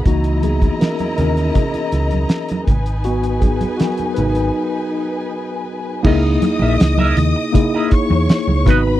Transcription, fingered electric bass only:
\new Staff \with { instrumentName = "Fingered electric bass" } { \clef bass \time 4/4 \key cis \dorian \tempo 4 = 80 cis,4 r8 dis,8 r8 cis,8 r8 gis,,8~ | gis,,4 r8 gis,,8 r2 | cis,8 r16 ais,,16 cis,8 dis,16 r4 e,16 r16 cis,16 gis,,8 | }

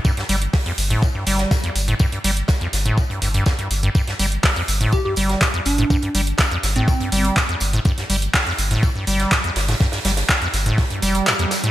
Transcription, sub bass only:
\new Staff \with { instrumentName = "Sub bass" } { \clef bass \time 4/4 \key g \minor \tempo 4 = 123 r8 g,,8 r8 g,,8 r8 g,,8 r8 g,,8 | r8 g,,8 r8 g,,8 r8 g,,8 r8 g,,8 | r8 g,,8 r8 g,,8 r8 g,,8 r8 g,,8 | r8 g,,8 r8 g,,8 r8 g,,8 r8 g,,8 |
r8 g,,8 r8 g,,8 r8 g,,8 r8 g,,8 | r8 g,,8 r8 g,,8 r8 f,,8 r4 | }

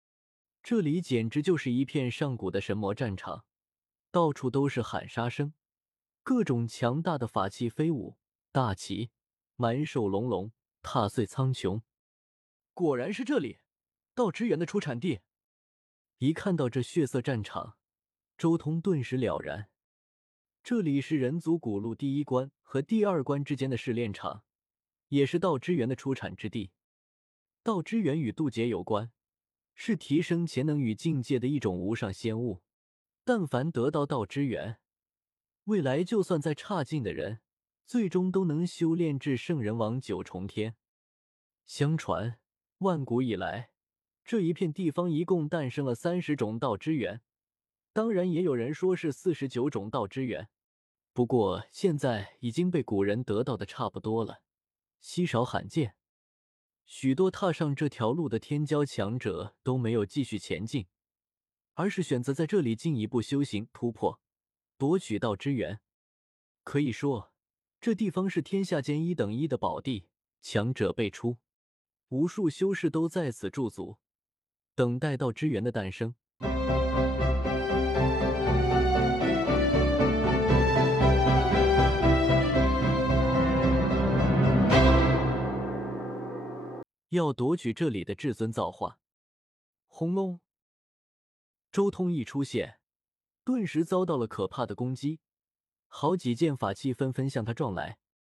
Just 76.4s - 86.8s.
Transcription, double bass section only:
\new Staff \with { instrumentName = "Double bass section" } { \clef bass \time 4/4 \key c \lydian \tempo 4 = 117 c,8 c,8 c,8 c,8 c,8 c,8 c,8 c,8 | c,8 c,8 c,8 c,8 c,8 c,8 c,8 c,8 | c,8 c,8 c,8 c,8 c,8 c,8 c,8 c,8 | c,8 c,8 c,8 c,8 c,8 c,8 c,8 c,8 |
c,8 r2. r8 | }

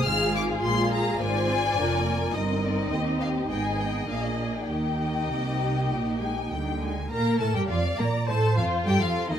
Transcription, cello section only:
\new Staff \with { instrumentName = "Cello section" } { \clef bass \time 4/4 \key ees \major \tempo 4 = 103 << { r1 | r1 | r2 r8 aes8 g8 aes8 | \key bes \major bes8 a16 g16 f8 bes8 a8 f8 g16 f8 ees16 | } \\ { aes,4 bes,4 aes,4 f,4 | g,4 ees,4 aes,4 bes,4 | ees4 c4 bes,8 r8 d4 | r1 | } >> }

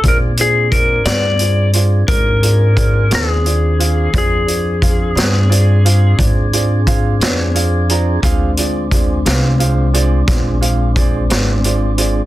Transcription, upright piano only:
\new Staff \with { instrumentName = "Upright piano" } { \time 12/8 \key bes \mixolydian \tempo 4. = 59 <f' aes' c'' d''>8 <f' aes' c'' d''>8 <f' aes' c'' d''>8 <f' aes' c'' d''>8 <f' aes' c'' d''>8 <f' aes' c'' d''>8 <f' aes' c'' d''>8 <f' aes' c'' d''>8 <f' aes' c'' d''>8 <f' aes' c'' d''>8 <f' aes' c'' d''>8 <f' aes' c'' f''>8 | <f' aes' c'' d''>8 <f' aes' c'' d''>8 <f' aes' c'' f''>8 <f' aes' c'' d''>8 <f' aes' c'' d''>8 <f' aes' c'' f''>8 <f' aes' c'' d''>8 <f' aes' c'' d''>8 <f' aes' c'' f''>8 <f' aes' c'' d''>8 <f' aes' c'' d'' f''>8 <f' aes' c'' d'' bes''>8 | <f' aes' c'' f''>8 <f' aes' c'' d''>8 <f' aes' c'' d''>8 <f' aes' c'' f''>8 <f' aes' c'' f''>8 <f' aes' c'' d''>8 <f' aes' c'' d''>8 <f' aes' c'' f''>8 <f' aes' c'' d''>8 <f' aes' c'' d''>8 <f' aes' c'' d''>8 <f' aes' c'' d''>8 | }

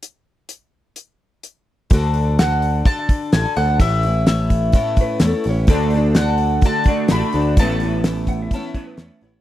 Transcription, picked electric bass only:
\new Staff \with { instrumentName = "Picked electric bass" } { \clef bass \time 4/4 \key d \lydian \tempo 4 = 127 r1 | d,2 r4 a,,16 r16 d,8 | a,,2 r4 e,16 r16 a,,8 | d,2 r4 a,,16 r16 d,8 |
a,,2 r4 e,16 r16 a,,8 | }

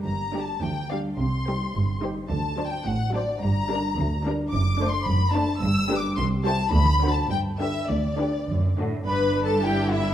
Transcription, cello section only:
\new Staff \with { instrumentName = "Cello section" } { \clef bass \time 2/4 \key g \minor \tempo 4 = 107 g,4 d,4 | c4 g,4 | d4 a,4 | g,4 d,4 |
\key g \major fis,4 fis,4 | g,4 c,4 | d,4 g,4 | d,4 fis,8 a,8 |
g,2 | }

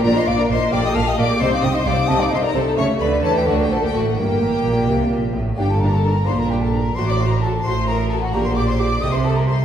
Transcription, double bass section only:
\new Staff \with { instrumentName = "Double bass section" } { \clef bass \time 6/8 \key g \minor \tempo 4. = 87 bes,,8 bes,,8 bes,,8 bes,,8 bes,,8 bes,,8 | c,8 c,8 c,8 c,8 c,8 c,8 | cis,8 d,8 e,8 d,8 bes,,8 a,,8 | g,,8 a,,8 bes,,8 c,8 bes,,8 a,,8 |
g,,4. bes,,4. | a,,4. a,,4. | bes,,4. c,4. | }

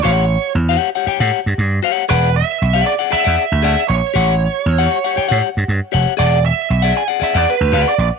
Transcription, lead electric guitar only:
\new Staff \with { instrumentName = "Lead electric guitar" } { \time 4/4 \key a \major \tempo 4 = 117 cis''4 r2. | b'8 e''4 d''8 e''4. cis''8~ | cis''2~ cis''8 r4. | d''8 e''4 gis''8 e''16 d''16 b'8. d''16 d''8 | }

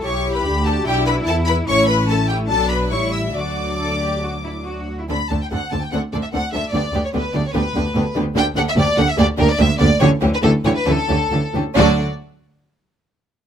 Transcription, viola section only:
\new Staff \with { instrumentName = "Viola section" } { \time 4/4 \key d \major \tempo 4 = 144 << { g'4 g'8 fis'4. e'4 | e'4 e'4 d'4 e'4 | d'2.~ d'8 r8 | c'8 c'8 c'8 c'8 c'8 c'8 c'8 c'8 |
b8 b8 b8 b8 b8 b8 b8 b8 | bes8 bes8 bes8 bes8 bes8 bes8 bes8 bes8 | a8 a8 a8 a8 a8 a8 a8 a8 | a8 r2. r8 | } \\ { e'4 d'4 d'4 e'4 | a4 a4 fis4 g4 | fis2.~ fis8 r8 | d8 d8 d8 d8 d8 d8 d8 d8 |
d8 d8 d8 d8 d8 d8 d8 d8 | d8 d8 d8 d8 d8 d8 d8 d8 | e8 e8 e8 e8 e8 e8 e8 e8 | fis8 r2. r8 | } >> }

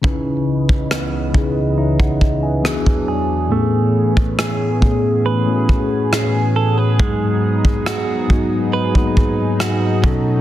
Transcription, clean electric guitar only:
\new Staff \with { instrumentName = "Clean electric guitar" } { \time 4/4 \key cis \minor \tempo 4 = 69 cis4 b4 dis'4 e8 gis'8 | a4 gis'4 b'4 gis'8 a'16 b'16 | gis4 fis'4 b'4 fis'8 b,8 | }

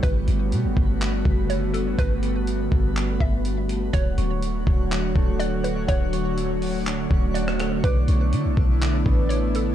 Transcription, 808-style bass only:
\new Staff \with { instrumentName = "808-style bass" } { \clef bass \time 4/4 \key d \major \tempo 4 = 123 g,,8 g,,8 b,16 g,,16 g,,4 fis,,4. | g,,4. g,,4 g,,4. | d,,8 d,,4 d,,4 d,,4. | d,,2~ d,,8 d,,4. |
b,,8 b,,8 d16 b,,16 b,,4 a,,4. | }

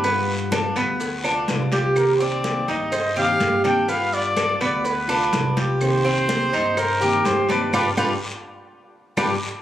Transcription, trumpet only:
\new Staff \with { instrumentName = "Trumpet" } { \time 4/4 \key c \minor \tempo 4 = 125 b'8 r2. r8 | bes'8 d''4 ees''4 f''4 g''8 | f''8 d''4 d''8 b'4. r8 | c''2 bes'4 c''8 b'8 |
b'8 b'8 r2 b'8 r8 | }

